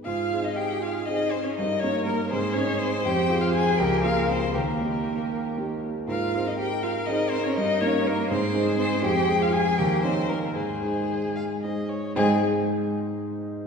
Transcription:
X:1
M:6/8
L:1/16
Q:3/8=79
K:Ab
V:1 name="Violin"
f3 e g2 f2 e2 c d | e2 d2 B2 c2 d2 c2 | g3 f a2 g2 f2 c2 | B8- B2 z2 |
f3 e g2 f2 e2 c d | e2 d2 B2 c4 c2 | g3 f a2 g2 c2 B2 | A8- A2 z2 |
A2 z8 z2 |]
V:2 name="Violin"
A12 | B6 A6 | c6 B6 | G8- G z3 |
B12- | B6 A6- | A6 B6 | c6 f2 e2 d2 |
C2 z8 z2 |]
V:3 name="Cello"
F3 E G2 F2 E2 C D | E2 D2 B,2 C2 D2 C2 | G3 F A2 G2 F2 C2 | B,8- B,2 z2 |
F3 E G2 F2 E2 C D | E2 D2 B,2 C4 C2 | G3 F A2 G2 C2 B,2 | A,8- A,2 z2 |
A,2 z8 z2 |]
V:4 name="Grand piano"
A,,2 [CEA]6 [CEA]4 | G,,2 [B,EB]4 A,,2 [CEA]4 | F,,2 [CFA]4 D,,2 [B,FA]4 | E,,2 [B,EG]6 [B,EG]4 |
A,,2 [CEA]6 [CEA]4 | G,,2 [B,EB]4 A,,2 [A,Ec]4 | F,,2 [A,Ac]4 E,,2 [B,Ed]4 | A,,2 [A,Ec]6 [A,Ec]4 |
[A,,A,Ece]2 z8 z2 |]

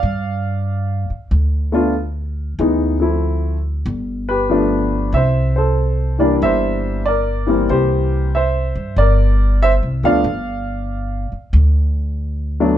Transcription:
X:1
M:4/4
L:1/8
Q:"Swing" 1/4=94
K:C
V:1 name="Grand piano"
[df]3 z4 z | z4 z [GB]3 | [ce] [Ac]2 [_Bd] [ce]2 [Bd]2 | [Gc]2 [ce]2 [_Bd]2 [ce] [df]- |
[df]3 z4 z |]
V:2 name="Grand piano"
z4 z [A,B,DF] z2 | [E,_A,B,_E] [F,=A,C=E]2 z3 [F,A,B,D]2 | z3 [E,G,_B,D]3 z [E,G,B,C]- | [E,G,_B,C]2 z4 z [F,A,=B,D] |
z6 z [^F,A,B,D] |]
V:3 name="Upright bass" clef=bass
G,,3 z D,,4 | D,,4 G,,,4 | C,,4 G,,,4 | C,,3 G,, G,,,2- (3G,,, C,, D,, |
G,,,3 z D,,4 |]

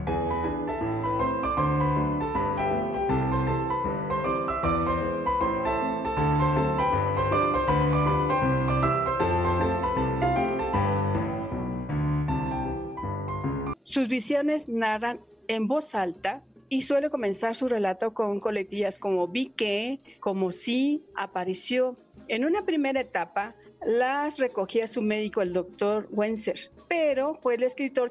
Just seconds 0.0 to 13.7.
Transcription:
X:1
M:4/4
L:1/16
Q:"Swing" 1/4=157
K:C
V:1 name="Grand piano"
[^G^g]2 [Bb]2 [Gg]2 [Aea]4 [Bb]2 [cc']2 [dd']2 | [cc']2 [Bb]4 [Aa]2 [Bb]2 [Geg]4 [Gg]2 | [Aa]2 [cc']2 [Aa]2 [Bb]4 [cc']2 [dd']2 [ee']2 | [dd']2 [cc']4 [Bb]2 [cc']2 [Aea]4 [Aa]2 |
[Aa]2 [cc']2 [Aa]2 [Bgb]4 [cc']2 [dd']2 [cc']2 | [Bb]2 [dd']2 [Bb]2 [cgc']4 [dd']2 [ee']2 [cc']2 | [Aa]2 [cc']2 [Aa]2 [Bb]2 [Aa]2 [Ff]2 [Gg]2 [Aa]2 | [Bgb]12- [Bgb]2 z2 |
a2 g4- g b3 c'4 d'2 |]
V:2 name="Grand piano" clef=bass
[E,,E,]4 [E,B,D]4 [A,,,A,,]4 [E,A,C]4 | [D,,D,]4 [^F,A,D]4 [G,,,G,,]4 [=F,A,B,]4 | [C,,C,]4 [E,G,C]4 [G,,,G,,]4 [E,G,C]4 | [E,,E,]4 [E,^G,B,]4 [A,,,A,,]4 [E,A,C]4 |
[D,,D,]4 [^F,A,C]4 [G,,,G,,]4 [=F,G,D]4 | [D,,D,]4 [F,G,D]4 [C,,C,]4 [E,G,E]4 | [F,,F,]4 [F,A,C]4 [C,,C,]4 [F,A,C]4 | [G,,,G,,]4 [A,,,A,,]4 [B,,,B,,]4 [D,,D,]4 |
[C,,C,]4 [E,G,G]4 [G,,,G,,]4 [_D,,_D,]4 |]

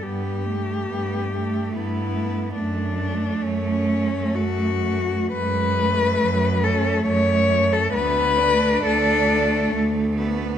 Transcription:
X:1
M:3/4
L:1/16
Q:1/4=69
K:D
V:1 name="Cello"
G8 E4 | D4 C4 F4 | [K:Bdor] B6 A2 c3 A | B4 A4 z4 |]
V:2 name="Cello"
B,2 A,2 B,2 A,2 B,4 | A,12 | [K:Bdor] G,4 F,2 C2 A,4 | B,2 D6 A,2 B,2 |]
V:3 name="Cello"
z2 A,4 A,4 A,2 | A,2 A,4 A,4 A,2 | [K:Bdor] z2 A,4 A,4 A,2 | A,2 A,4 A,4 A,2 |]
V:4 name="Cello" clef=bass
G,,4 G,,4 G,,4 | F,,4 F,,4 F,,4 | [K:Bdor] F,,4 F,,4 F,,4 | D,,4 D,,4 D,,4 |]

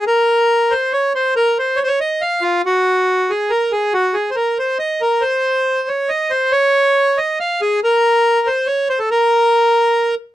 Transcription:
X:1
M:3/4
L:1/16
Q:1/4=140
K:Bbm
V:1 name="Accordion"
B6 c2 d2 c2 | B2 c2 d/2 c/2 d e2 f2 F2 | G6 A2 B2 A2 | G2 A3/2 c/2 B2 c2 e2 B2 |
c6 d2 e2 c2 | d6 e2 f2 A2 | B6 c2 d2 c =A | B8- B2 z2 |]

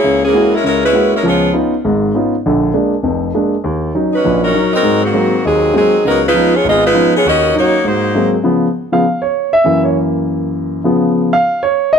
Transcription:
X:1
M:4/4
L:1/8
Q:"Swing" 1/4=200
K:Dbmix
V:1 name="Saxophone section"
[B,_FAd] [_F,B,DA]2 [A,DFB] [A,DFB] [A,DFc]2 [A,DFB] | [CFAd]2 z6 | z8 | z3 [G,DEc]2 [G,DEB]2 [G,=CEB]- |
[G,=CEB] [E,B,CG]3 [G,CEA]2 [G,CEA]2 | [G,CEB] [A,EFc]2 [CFAd] [CFAe] [A,EFc]2 [CFAd] | [DGBe]2 [B,EGd]2 [B,EG=c]3 z | z8 |
z8 | z8 |]
V:2 name="Grand piano"
z8 | z8 | z8 | z8 |
z8 | z8 | z8 | z3 f2 d2 _f- |
_f d z6 | z3 f2 d2 e |]
V:3 name="Grand piano" clef=bass
D,,2 [A,B,_FG] z D,,2 [A,B,FG] z | [D,,F,]2 [CDEF] z [A,,,A,,]2 [CDEF] z | [B,,,=D,]2 [A,B,=D] z [F,,,F,,]2 [A,B,D] z | E,,2 [G,DE] z [B,,,B,,]2 [G,DE] z |
A,,2 [G,A,B,=C] z E,,2 [G,A,B,C] z | D,,2 [F,CDE] z A,,,2 [F,CDE] z | E,,2 [G,DE] z A,,2 [G,A,B,=C] z | [D,F,C] z2 [D,F,C] z4 |
[G,,_F,B,]8 | [D,F,C]3 z4 z |]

